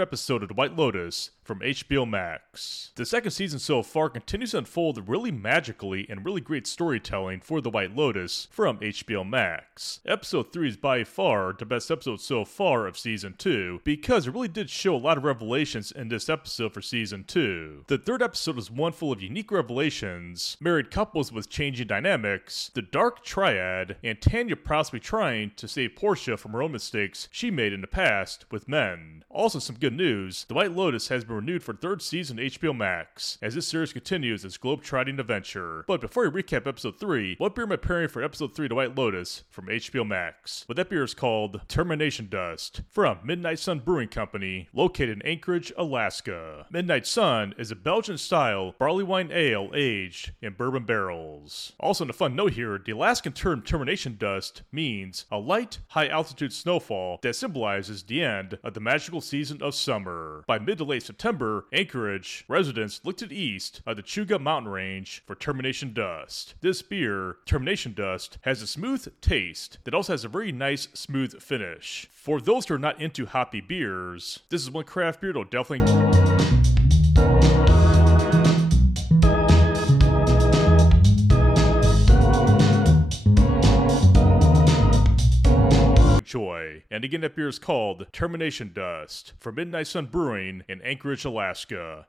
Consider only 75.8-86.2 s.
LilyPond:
<<
  \new Staff \with { instrumentName = "Tonewheel organ" } { \time 4/4 \key gis \minor \tempo 4 = 116 <dis b cis' ais'>4 r4. <dis b cis' ais'>4 <e gis dis' fis'>8~ | <e gis dis' fis'>4 r4. <e gis dis' gis'>4 r8 | <e gis dis' gis'>4. r4 <e gis dis' gis'>4 r8 | <cis ais b fis'>4. r4 <cis ais b cis'>4 r8 |
<cis ais b dis'>4. r4 <cis ais b cis'>4 <d b cis' eis'>8 | }
  \new Staff \with { instrumentName = "Fretless electric bass" } { \clef bass \time 4/4 \key gis \minor gis,8 fis,8 r16 b,,8. dis,8. b,,8. e,8 | e,8 r16 e8. b,,16 r8 e16 r8 e,16 r8 cis16~ | cis8 b,,8 r16 e,8. gis,8 b,,8 ais,,8 gis,,8 | gis,,8 r16 gis,8. dis,16 r8 gis,16 r8 gis,,16 r8 fis,16~ |
fis,8 dis,8 r16 gis,,8. b,,8. gis,,8. gis,,8 | }
  \new DrumStaff \with { instrumentName = "Drums" } \drummode { \time 4/4 hh8 hh16 hh16 <hh sn>8 hh16 bd16 hh16 hh16 <hh bd>8 <hh sn>8 <hho bd>8 | hh16 hh16 hh16 hh16 <hh sn>16 hh16 hh8 hh8 <hh bd>8 <hh sn>8 hho16 hh16 | <hh bd>8 <hh sn>16 hh16 <hh sn>8 hh16 bd16 hh16 hh16 <hh bd>8 <hh sn>8 hho8 | <hh bd>16 hh16 hh16 hh16 <hh sn>16 hh16 hh8 hh8 <hh bd>8 <hh sn>8 hho16 hh16 |
<hh bd>8 hh16 hh16 <hh sn>8 hh16 bd16 hh16 hh16 <hh bd>8 <hh sn>8 <hho bd>8 | }
>>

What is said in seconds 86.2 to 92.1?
enjoy. And again, that beer is called Termination Dust from Midnight Sun Brewing in Anchorage, Alaska.